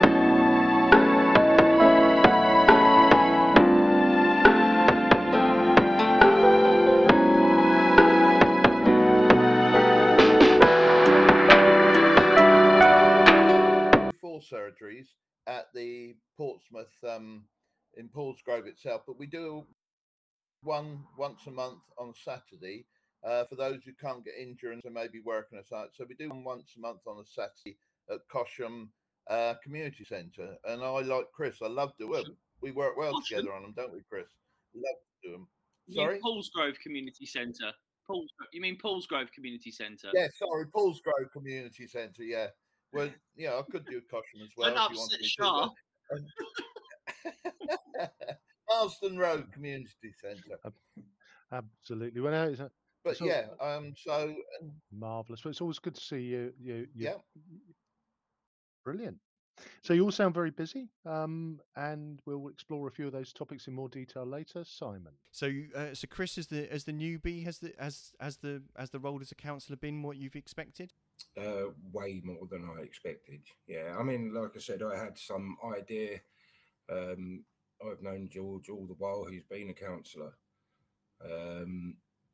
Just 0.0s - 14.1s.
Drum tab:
HH |----------------|----------------|----------------|x-x-x-x-x-x-x---|
CP |----------------|----------------|----------------|----x-------x---|
SD |----r-------r---|----r-------r---|----r---------oo|---r------------|
BD |o-----oo--o---o-|o-----oo--o-----|o-----oo--o-----|o--o---o-------o|